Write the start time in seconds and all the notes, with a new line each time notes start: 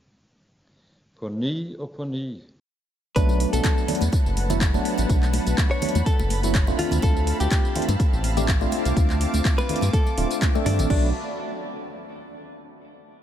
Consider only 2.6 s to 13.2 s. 3.16 B1 F#3 A3 B3 D4 B4 F#5 A5 B5, kick, closed hi-hat, tambourine, high conga
3.29 tambourine, muted conga
3.40 open hi-hat
3.53 B1 A4, closed hi-hat, tambourine, high conga
3.64 kick, clap, closed hi-hat, tambourine, muted conga
3.78 tambourine
3.88 F#3 A3 B3 D4, open hi-hat, low conga
3.95 closed hi-hat
4.01 E2, closed hi-hat, tambourine, high conga
4.12 kick, closed hi-hat, tambourine, muted conga
4.26 F#1, tambourine
4.37 open hi-hat, high conga
4.50 F#3 A3 B3 E4, closed hi-hat, tambourine, muted conga, low conga
4.61 kick, clap, closed hi-hat, tambourine
4.74 F#3 A3 B3 D4, tambourine, high conga
4.85 open hi-hat
4.98 A1, closed hi-hat, tambourine, muted conga
5.09 B1, kick, closed hi-hat, tambourine, high conga
5.23 clap, tambourine
5.33 open hi-hat, muted conga
5.46 B1, closed hi-hat, tambourine, high conga
5.58 kick, clap, closed hi-hat, tambourine
5.71 C#5, tambourine
5.82 F#3 A3 B3 D4, open hi-hat, muted conga, low conga
5.89 closed hi-hat
5.95 E2, closed hi-hat, tambourine, high conga
6.06 A4, kick, closed hi-hat, tambourine
6.19 F#1, tambourine, muted conga
6.30 open hi-hat, high conga
6.43 F#3 A3 B3 E4, closed hi-hat, tambourine
6.55 kick, clap, closed hi-hat, tambourine
6.67 A3 C4 D4 F4, tambourine, muted conga, high conga
6.79 C4 F4 F5 A5, open hi-hat, low conga
6.91 D2, closed hi-hat, tambourine, low conga
7.02 D2 A4, kick, closed hi-hat, tambourine, muted conga, high conga
7.17 tambourine
7.27 open hi-hat
7.40 D2 G4, closed hi-hat, tambourine, high conga
7.51 kick, clap, closed hi-hat, tambourine, muted conga
7.65 tambourine
7.75 A3 C4 D4 F4, open hi-hat, low conga
7.82 closed hi-hat
7.89 G2, closed hi-hat, tambourine, muted conga, high conga
8.00 kick, closed hi-hat, tambourine
8.13 A1, tambourine
8.24 open hi-hat, high conga
8.37 A3 C4 D4 G4, closed hi-hat, tambourine, muted conga, low conga
8.48 kick, clap, closed hi-hat, tambourine
8.61 A3 C4 D4 F4, tambourine, high conga
8.72 D6, open hi-hat, muted conga
8.85 C2, closed hi-hat, tambourine
8.97 D2, kick, closed hi-hat, tambourine, high conga
9.10 clap, tambourine
9.21 open hi-hat, muted conga
9.33 D2, closed hi-hat, tambourine, high conga
9.45 kick, clap, closed hi-hat, tambourine
9.58 B4, tambourine, muted conga
9.69 A3 C4 D4 F4, open hi-hat, low conga
9.76 closed hi-hat
9.81 G2, closed hi-hat, tambourine, high conga
9.93 A4, kick, closed hi-hat, tambourine
10.06 tambourine, muted conga
10.17 D1 A3 C4 D4 F4, open hi-hat, high conga
10.31 closed hi-hat, tambourine
10.42 kick, clap, closed hi-hat, tambourine, muted conga
10.55 A3 C4 D4 A4, tambourine, high conga
10.66 G2 D4, open hi-hat, low conga
10.79 A1, closed hi-hat, tambourine, low conga
10.90 B1 F#3 A3 B3 D4 F#4 D5 A5 B5, kick, crash